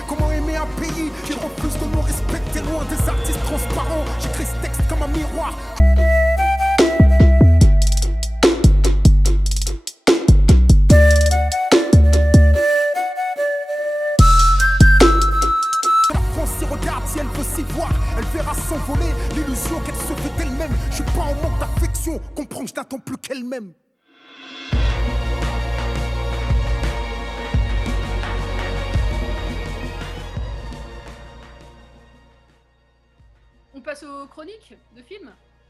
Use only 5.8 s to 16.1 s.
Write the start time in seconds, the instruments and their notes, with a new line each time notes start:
Already playing: 808-style bass C2, flute E5
5.97 flute E5
6.38 flute G5
6.59 flute G5
6.79 flute E5, snare
7.00 808-style bass C2
7.09 flute E5
7.20 808-style bass C2
7.41 808-style bass E2
7.61 808-style bass G1, closed hi-hat
7.82 closed hi-hat
7.87 closed hi-hat
7.92 closed hi-hat
7.97 closed hi-hat
8.02 closed hi-hat
8.13 808-style bass A1
8.23 closed hi-hat
8.43 snare, closed hi-hat
8.64 808-style bass G1, closed hi-hat
8.85 closed hi-hat
9.05 808-style bass G1, closed hi-hat
9.26 closed hi-hat
9.46 closed hi-hat
9.51 closed hi-hat
9.56 closed hi-hat
9.62 closed hi-hat
9.67 closed hi-hat
9.87 closed hi-hat
10.08 snare, closed hi-hat
10.28 808-style bass G1, closed hi-hat
10.49 808-style bass B1, closed hi-hat
10.69 808-style bass G1, closed hi-hat
10.90 808-style bass D2, flute D5, closed hi-hat
11.11 closed hi-hat
11.16 closed hi-hat
11.21 closed hi-hat
11.26 closed hi-hat
11.31 flute F#5, closed hi-hat
11.51 flute F#5, closed hi-hat
11.72 flute D5, snare, closed hi-hat
11.93 808-style bass D2, closed hi-hat
12.03 flute D5
12.13 closed hi-hat
12.34 808-style bass D2, closed hi-hat
12.54 flute D5
12.95 flute F#5
13.16 flute F#5
13.37 flute D5
13.67 flute D5
14.19 808-style bass E1, flute E6, closed hi-hat, crash
14.39 open hi-hat
14.50 808-style bass F#1
14.60 flute G6, closed hi-hat
14.80 808-style bass G1, flute G6, closed hi-hat
15.01 flute E6, snare, closed hi-hat
15.22 closed hi-hat
15.32 flute E6
15.42 closed hi-hat
15.63 closed hi-hat
15.73 closed hi-hat
15.83 flute E6, closed hi-hat
16.04 closed hi-hat